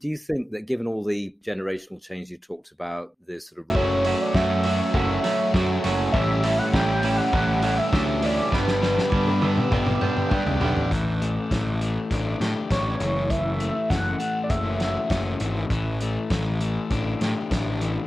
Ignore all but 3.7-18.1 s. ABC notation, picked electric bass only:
X:1
M:4/4
L:1/16
Q:1/4=100
K:Amix
V:1 name="Picked electric bass" clef=bass
F,,,4 F,,4 F,,,2 z2 F,,2 F,,,2 | A,,,4 A,,,4 A,,,4 D,,4 | G,,,4 G,,4 G,,,2 z2 G,, C,, B,,, A,,, | A,,,4 A,,,4 A,,,2 A,, z A,,,2 F,,,2- |
F,,,4 F,,,2 z2 F,,,4 F,,,2 ^G,,,2 | A,,,4 A,,,4 A,,,2 A,, z A,,,4 |]